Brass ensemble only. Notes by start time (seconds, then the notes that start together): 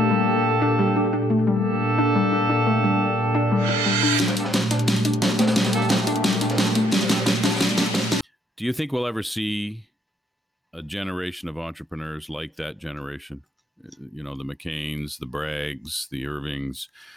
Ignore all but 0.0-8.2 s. Already playing: A#3 D4 G4 A4
1.47 A#3 D4 G4 A4
4.37 A#3 D4 G4 A4
5.73 A#3 D4 G4 A4
7.09 A#3 D4 G4 A4
7.78 A#3 D4 G4 A4